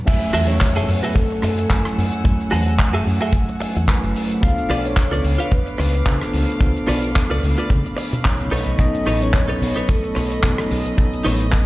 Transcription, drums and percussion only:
0.07 kick, closed hi-hat, crash, shaker
0.22 closed hi-hat, shaker
0.33 cross-stick, open hi-hat, shaker
0.48 closed hi-hat, shaker
0.60 kick, clap, closed hi-hat, shaker
0.76 closed hi-hat
0.88 open hi-hat, shaker
1.03 closed hi-hat, shaker
1.16 kick, closed hi-hat, shaker
1.30 closed hi-hat
1.42 cross-stick, open hi-hat, shaker
1.58 closed hi-hat, shaker
1.70 kick, clap, closed hi-hat, shaker
1.85 cross-stick, closed hi-hat, shaker
1.98 open hi-hat, shaker
2.12 closed hi-hat, shaker
2.25 kick, closed hi-hat, shaker
2.40 closed hi-hat, shaker
2.52 cross-stick, open hi-hat, shaker
2.66 closed hi-hat, shaker
2.79 kick, clap, closed hi-hat, shaker
2.95 closed hi-hat
3.07 open hi-hat, shaker
3.22 closed hi-hat, shaker
3.33 kick, closed hi-hat, shaker
3.49 closed hi-hat
3.62 open hi-hat, shaker
3.77 closed hi-hat, shaker
3.88 kick, cross-stick, clap, closed hi-hat, shaker
4.04 closed hi-hat, shaker
4.16 open hi-hat, shaker
4.31 closed hi-hat, shaker
4.43 kick, closed hi-hat, shaker
4.58 closed hi-hat, shaker
4.70 cross-stick, open hi-hat, shaker
4.85 closed hi-hat, shaker
4.97 kick, clap, closed hi-hat, shaker
5.13 closed hi-hat
5.24 open hi-hat, shaker
5.40 closed hi-hat, shaker
5.51 kick, closed hi-hat, shaker
5.67 closed hi-hat
5.79 cross-stick, open hi-hat, shaker
5.94 closed hi-hat, shaker
6.06 kick, clap, closed hi-hat, shaker
6.21 cross-stick, closed hi-hat, shaker
6.33 open hi-hat, shaker
6.49 closed hi-hat, shaker
6.61 kick, closed hi-hat, shaker
6.76 closed hi-hat, shaker
6.88 cross-stick, open hi-hat, shaker
7.03 closed hi-hat, shaker
7.16 kick, clap, closed hi-hat, shaker
7.31 closed hi-hat
7.43 open hi-hat, shaker
7.59 closed hi-hat, shaker
7.70 kick, closed hi-hat, shaker
7.86 closed hi-hat
7.98 open hi-hat, shaker
8.13 closed hi-hat, shaker
8.25 kick, cross-stick, clap, closed hi-hat, shaker
8.40 closed hi-hat, shaker
8.52 open hi-hat, shaker
8.68 closed hi-hat, shaker
8.79 kick, closed hi-hat, shaker
8.95 closed hi-hat, shaker
9.07 cross-stick, open hi-hat, shaker
9.22 closed hi-hat, shaker
9.34 kick, clap, closed hi-hat, shaker
9.50 closed hi-hat
9.62 open hi-hat, shaker
9.77 closed hi-hat, shaker
9.89 kick, closed hi-hat, shaker
10.04 closed hi-hat
10.16 cross-stick, open hi-hat, shaker
10.31 closed hi-hat, shaker
10.43 kick, clap, closed hi-hat, shaker
10.58 cross-stick, closed hi-hat, shaker
10.71 open hi-hat, shaker
10.85 closed hi-hat, shaker
10.98 kick, closed hi-hat, shaker
11.13 closed hi-hat, shaker
11.26 cross-stick, open hi-hat, shaker
11.40 closed hi-hat, shaker
11.52 kick, clap, closed hi-hat, shaker

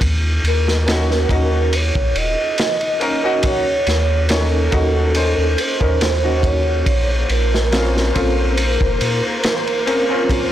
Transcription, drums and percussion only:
0.01 kick, ride
0.45 ride
0.68 snare
0.88 snare, ride
1.11 snare
1.29 kick, ride
1.73 ride
1.95 kick
2.16 ride
2.58 snare, ride
2.81 ride
3.01 ride
3.43 kick, ride
3.87 snare, ride
4.29 snare, ride
4.72 kick, ride
5.15 ride
5.58 ride
5.81 kick
6.01 snare, ride
6.43 kick, ride
6.86 kick, ride
7.29 ride
7.55 snare
7.72 snare, ride
7.97 snare
8.15 kick, ride
8.57 ride
8.81 kick
9.01 ride
9.44 snare, ride
9.67 ride
9.87 ride
10.29 kick, ride

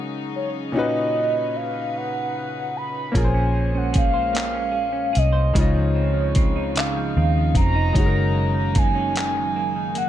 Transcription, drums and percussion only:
3.15 kick, closed hi-hat
3.94 kick, closed hi-hat
4.35 clap, closed hi-hat
5.15 closed hi-hat
5.55 kick, closed hi-hat
6.35 kick, closed hi-hat
6.76 clap, closed hi-hat
7.55 kick, closed hi-hat
7.95 kick, closed hi-hat
8.75 kick, closed hi-hat
9.16 clap, closed hi-hat
9.95 closed hi-hat

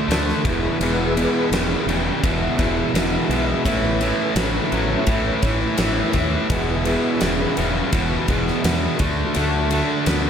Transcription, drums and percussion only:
0.11 snare, ride
0.29 snare
0.45 kick, ride
0.81 ride
1.17 ride
1.53 snare, ride
1.89 ride
2.24 kick, ride
2.59 kick, ride
2.95 snare, ride
3.31 ride
3.66 kick, ride
4.01 ride
4.36 snare, ride
4.72 ride
5.07 kick, ride
5.42 kick, ride
5.78 snare, ride
6.13 kick, ride
6.50 kick, ride
6.85 ride
7.21 snare, ride
7.57 ride
7.93 kick, ride
8.28 kick, ride
8.47 snare
8.64 snare, ride
8.99 kick, ride
9.34 ride
9.71 ride
10.06 snare, ride

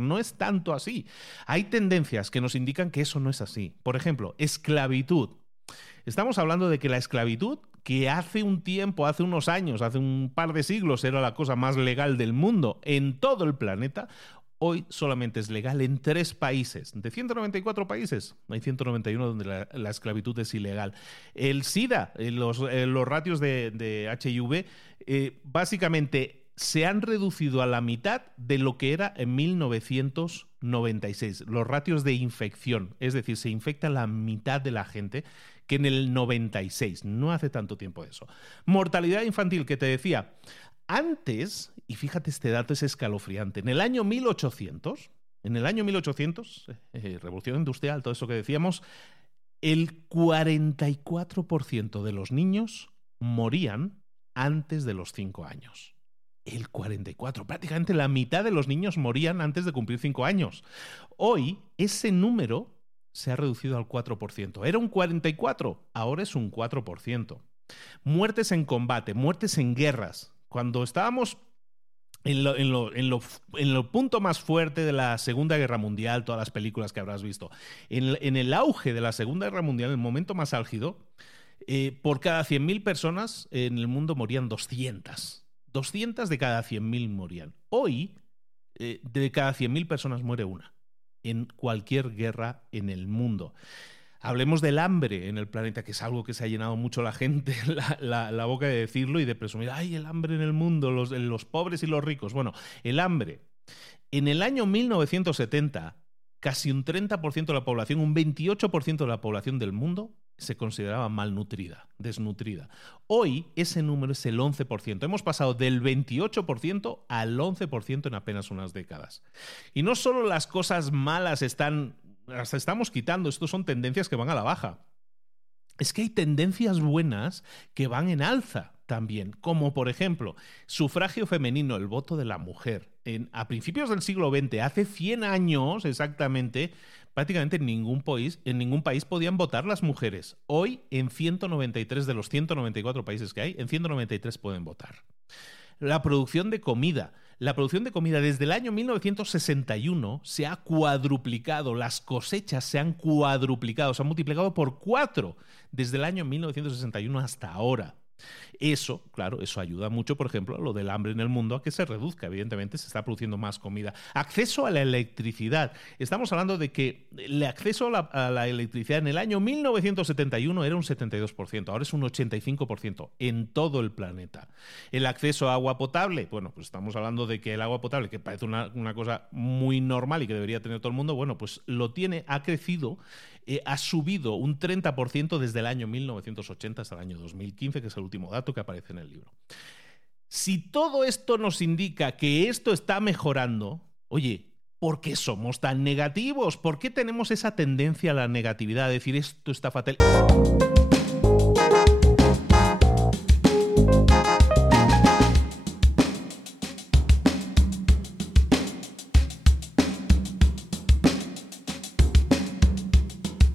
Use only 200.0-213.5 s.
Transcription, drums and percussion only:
200.13 closed hi-hat
200.29 kick, closed hi-hat, muted conga
200.45 closed hi-hat
200.60 closed hi-hat, muted conga
200.76 kick, closed hi-hat
200.92 snare, high conga
201.08 closed hi-hat
201.24 closed hi-hat
201.39 closed hi-hat
201.55 snare, closed hi-hat, muted conga
201.71 closed hi-hat
201.87 kick, closed hi-hat
202.02 kick, closed hi-hat
202.19 snare, high conga
202.34 closed hi-hat, high conga
202.50 kick, open hi-hat, high conga
202.65 closed hi-hat
202.81 kick, closed hi-hat, muted conga
202.97 closed hi-hat
203.13 closed hi-hat, muted conga
203.28 kick, closed hi-hat
203.44 snare, high conga
203.61 closed hi-hat
203.77 closed hi-hat
203.92 closed hi-hat
204.08 kick, snare, closed hi-hat
204.24 closed hi-hat
204.40 kick, closed hi-hat
204.56 closed hi-hat
204.72 snare, high conga
204.87 snare, high conga
205.04 snare, high conga
205.20 snare
205.35 kick, closed hi-hat, muted conga
205.51 closed hi-hat
205.67 closed hi-hat, muted conga
205.83 kick, closed hi-hat
205.98 snare, high conga
206.15 closed hi-hat
206.30 closed hi-hat
206.46 closed hi-hat
206.62 snare, closed hi-hat, muted conga
206.78 closed hi-hat
206.93 kick, closed hi-hat, low conga
207.09 kick, closed hi-hat
207.25 snare, high conga
207.41 closed hi-hat
207.57 kick, closed hi-hat, high conga
207.72 closed hi-hat
207.88 kick, closed hi-hat, muted conga
208.04 closed hi-hat
208.20 closed hi-hat, muted conga
208.36 kick, closed hi-hat
208.52 snare, high conga
208.67 closed hi-hat
208.83 closed hi-hat
208.99 closed hi-hat
209.14 kick, snare, closed hi-hat
209.30 closed hi-hat
209.46 kick, closed hi-hat
209.62 closed hi-hat
209.78 snare, high conga
209.94 closed hi-hat
210.10 kick, closed hi-hat, high conga
210.25 closed hi-hat
210.41 kick, closed hi-hat, muted conga
210.58 closed hi-hat
210.73 closed hi-hat, muted conga
210.89 kick, closed hi-hat
211.04 snare, high conga
211.20 closed hi-hat
211.36 closed hi-hat
211.52 closed hi-hat
211.68 snare, closed hi-hat, muted conga
211.84 closed hi-hat
211.99 kick, closed hi-hat, low conga
212.15 kick, closed hi-hat
212.31 snare, high conga
212.46 closed hi-hat
212.62 kick, closed hi-hat, high conga
212.77 closed hi-hat
212.93 kick, closed hi-hat, muted conga
213.10 closed hi-hat
213.25 closed hi-hat, muted conga
213.40 kick, closed hi-hat

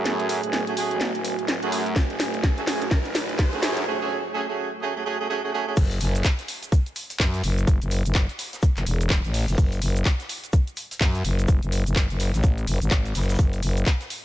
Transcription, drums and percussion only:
0.06 snare, closed hi-hat
0.20 closed hi-hat
0.29 open hi-hat
0.43 closed hi-hat
0.53 snare, closed hi-hat
0.67 closed hi-hat
0.77 open hi-hat
0.91 closed hi-hat
1.01 snare, closed hi-hat
1.15 closed hi-hat
1.25 open hi-hat
1.39 closed hi-hat
1.48 snare, closed hi-hat
1.63 closed hi-hat
1.72 open hi-hat
1.86 closed hi-hat
1.96 kick, snare, closed hi-hat
2.10 closed hi-hat
2.20 snare, open hi-hat
2.34 closed hi-hat
2.44 kick, snare, closed hi-hat
2.58 closed hi-hat
2.67 snare, open hi-hat
2.82 closed hi-hat
2.91 kick, snare, closed hi-hat
3.05 closed hi-hat
3.15 snare, open hi-hat
3.29 closed hi-hat
3.39 kick, snare, closed hi-hat
3.53 closed hi-hat
3.63 snare, open hi-hat
3.77 closed hi-hat
5.77 kick, closed hi-hat, crash, shaker
5.91 closed hi-hat, shaker
6.00 open hi-hat, shaker
6.15 closed hi-hat, shaker
6.24 kick, snare, clap, closed hi-hat, shaker
6.39 snare, closed hi-hat, shaker
6.48 open hi-hat, shaker
6.63 closed hi-hat, shaker
6.72 kick, closed hi-hat, shaker
6.86 closed hi-hat, shaker
6.96 open hi-hat, shaker
7.10 closed hi-hat, shaker
7.19 kick, snare, clap, closed hi-hat, shaker
7.34 closed hi-hat, shaker
7.43 open hi-hat, shaker
7.58 closed hi-hat, shaker
7.67 kick, closed hi-hat, shaker
7.82 closed hi-hat, shaker
7.91 open hi-hat, shaker
8.05 closed hi-hat, shaker
8.15 kick, snare, clap, closed hi-hat, shaker
8.29 closed hi-hat, shaker
8.38 snare, open hi-hat, shaker
8.53 snare, closed hi-hat, shaker
8.62 kick, closed hi-hat, shaker
8.77 clap, closed hi-hat, shaker
8.86 open hi-hat, shaker
9.01 closed hi-hat, shaker
9.10 kick, snare, clap, closed hi-hat, shaker
9.24 closed hi-hat, shaker
9.34 open hi-hat
9.48 closed hi-hat, shaker
9.58 kick, closed hi-hat, shaker
9.72 closed hi-hat, shaker
9.81 open hi-hat, shaker
9.96 closed hi-hat, shaker
10.05 kick, snare, clap, closed hi-hat, shaker
10.20 snare, closed hi-hat, shaker
10.29 open hi-hat, shaker
10.44 closed hi-hat, shaker
10.53 kick, closed hi-hat, shaker
10.67 closed hi-hat, shaker
10.77 open hi-hat, shaker
10.91 closed hi-hat, shaker
11.01 kick, snare, clap, closed hi-hat, shaker
11.15 closed hi-hat, shaker
11.25 open hi-hat, shaker
11.39 closed hi-hat, shaker
11.48 kick, closed hi-hat, shaker
11.63 closed hi-hat, shaker
11.72 open hi-hat, shaker
11.86 closed hi-hat, shaker
11.96 kick, snare, clap, closed hi-hat, shaker
12.10 closed hi-hat, shaker
12.20 snare, open hi-hat, shaker
12.34 snare, closed hi-hat, shaker
12.43 kick, closed hi-hat, shaker
12.58 closed hi-hat, shaker
12.67 open hi-hat, shaker
12.82 closed hi-hat, shaker
12.91 kick, clap, closed hi-hat, shaker
13.05 closed hi-hat, shaker
13.15 snare, open hi-hat, shaker
13.22 snare, shaker
13.29 snare, closed hi-hat, shaker
13.33 snare, shaker
13.39 kick, closed hi-hat, shaker
13.53 closed hi-hat, shaker
13.63 open hi-hat, shaker
13.77 closed hi-hat, shaker
13.86 kick, snare, clap, closed hi-hat, shaker
14.01 snare, closed hi-hat, shaker
14.10 open hi-hat, shaker

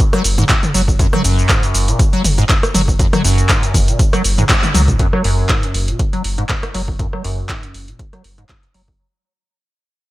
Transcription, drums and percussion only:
0.00 shaker
0.13 cross-stick, closed hi-hat
0.24 open hi-hat, shaker
0.38 closed hi-hat, mid tom, shaker
0.49 kick, clap, closed hi-hat, shaker
0.63 closed hi-hat, mid tom, shaker
0.74 open hi-hat, shaker
0.88 kick, shaker
0.99 kick, closed hi-hat, shaker
1.13 cross-stick, mid tom
1.24 open hi-hat, shaker
1.39 shaker
1.49 kick, clap, closed hi-hat, shaker
1.63 closed hi-hat, shaker
1.74 open hi-hat, shaker
1.88 closed hi-hat, shaker
1.99 kick, closed hi-hat, shaker
2.13 closed hi-hat
2.24 open hi-hat, mid tom, shaker
2.38 closed hi-hat, shaker
2.49 kick, clap, closed hi-hat, shaker
2.63 cross-stick, closed hi-hat, shaker
2.74 open hi-hat, mid tom, shaker
2.88 kick, shaker
2.99 kick, closed hi-hat, shaker
3.13 cross-stick, closed hi-hat, mid tom, shaker
3.24 open hi-hat, shaker
3.38 closed hi-hat, shaker
3.49 kick, clap, closed hi-hat, shaker
3.63 closed hi-hat, shaker
3.74 kick, open hi-hat, mid tom, shaker
3.88 closed hi-hat, shaker
3.99 kick, closed hi-hat, shaker
4.13 cross-stick, closed hi-hat, shaker
4.24 open hi-hat, shaker
4.38 closed hi-hat, mid tom, shaker
4.49 kick, clap, closed hi-hat, high tom, shaker
4.63 closed hi-hat, mid tom, high tom, shaker
4.74 open hi-hat, mid tom, shaker
4.88 kick, closed hi-hat, mid tom, shaker
4.99 kick, closed hi-hat
5.13 cross-stick
5.24 open hi-hat
5.49 kick, clap, closed hi-hat
5.63 closed hi-hat
5.74 open hi-hat
5.88 closed hi-hat
5.99 kick, closed hi-hat
6.13 closed hi-hat
6.24 open hi-hat
6.38 closed hi-hat
6.49 kick, clap, closed hi-hat
6.63 cross-stick, closed hi-hat
6.74 open hi-hat
6.88 kick
6.99 kick, closed hi-hat
7.13 cross-stick
7.24 open hi-hat
7.49 kick, clap, closed hi-hat
7.63 closed hi-hat
7.74 open hi-hat
7.88 closed hi-hat
7.99 kick, closed hi-hat
8.13 cross-stick, closed hi-hat
8.24 open hi-hat
8.38 closed hi-hat
8.49 kick, clap, closed hi-hat
8.63 closed hi-hat
8.74 open hi-hat
8.88 kick

